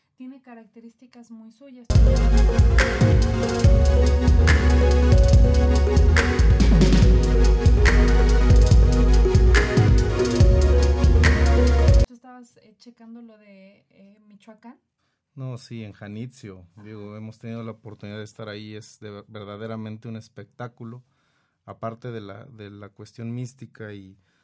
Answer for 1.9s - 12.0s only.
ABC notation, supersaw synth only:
X:1
M:4/4
L:1/16
Q:"Swing 16ths" 1/4=142
K:G#m
V:1 name="Supersaw synth"
[A,FG^B^e]3 [A,FGBg]4 [A,FGBe]3 [A,FGBf]3 [A,FGBe]3 | [B,FGcf]3 [B,FGca]4 [B,FGcf]3 [B,FGcg]3 [B,FGcf]3 | [B,FGcf]3 [B,FGca]4 [B,FGcf]3 z [B,FGcg] [B,FGca]4 | [B,FGAd]3 [B,FGAg]4 [B,FGAd]3 [B,FGAf]3 [B,FGAd]3 |
[B,FGAd]3 [B,FGAg]4 [B,FGAd]3 [B,FGAf]3 [B,^EAcd]3 | [B,^EAcd]3 [B,EAcg]4 [B,EAcd]3 [B,EAc^e]3 [B,EAcd]3 |]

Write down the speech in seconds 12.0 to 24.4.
Tú estabas eh, checando lo de eh, Michoacán. No, sí, en Janitzio, digo, hemos tenido la oportunidad de estar ahí, es verdaderamente un espectáculo, aparte de la, de la cuestión mística y,